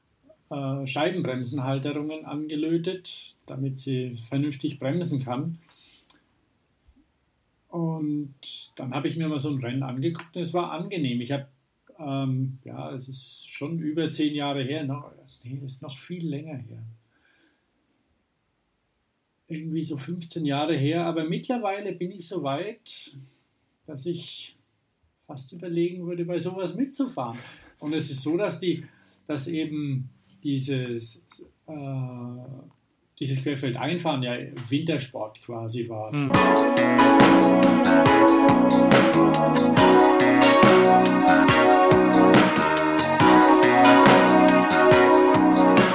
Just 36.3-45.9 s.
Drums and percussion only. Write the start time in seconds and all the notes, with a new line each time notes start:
36.34 kick, closed hi-hat, tambourine
36.56 tambourine
36.77 closed hi-hat
36.99 tambourine
37.20 snare, closed hi-hat, tambourine
37.42 tambourine
37.63 snare, closed hi-hat
37.85 tambourine
38.06 kick, closed hi-hat, tambourine
38.28 tambourine
38.48 kick, closed hi-hat
38.70 tambourine
38.91 snare, closed hi-hat, tambourine
39.13 closed hi-hat, tambourine
39.34 closed hi-hat
39.56 tambourine
39.77 kick, closed hi-hat, tambourine
39.99 tambourine
40.20 closed hi-hat
40.42 tambourine
40.63 snare, closed hi-hat, tambourine
40.85 tambourine
41.06 closed hi-hat
41.27 tambourine
41.48 kick, closed hi-hat, tambourine
41.70 tambourine
41.91 kick, closed hi-hat
42.13 tambourine
42.34 snare, closed hi-hat, tambourine
42.56 snare, closed hi-hat, tambourine
42.77 closed hi-hat
42.99 tambourine
43.20 kick, closed hi-hat, tambourine
43.42 tambourine
43.63 closed hi-hat
43.85 tambourine
44.06 snare, closed hi-hat, tambourine
44.28 tambourine
44.49 closed hi-hat
44.71 tambourine
44.91 kick, closed hi-hat, tambourine
45.13 tambourine
45.34 kick, closed hi-hat
45.56 tambourine
45.77 snare, closed hi-hat, tambourine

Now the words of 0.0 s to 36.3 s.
äh, Scheibenbremsenhalterungen angelötet, damit sie vernünftig bremsen kann. Und dann habe ich mir mal so ein Rennen angeguckt und es war angenehm. Ich habe ähm, ja, es ist schon über zehn Jahre her, noch, nee, ist noch viel länger her. Irgendwie so 15 Jahre her, aber mittlerweile bin ich so weit, dass ich fast überlegen würde, bei sowas mitzufahren. Und es ist so, dass die, dass eben dieses, äh, dieses Querfeldeinfahren ja Wintersport quasi war mhm.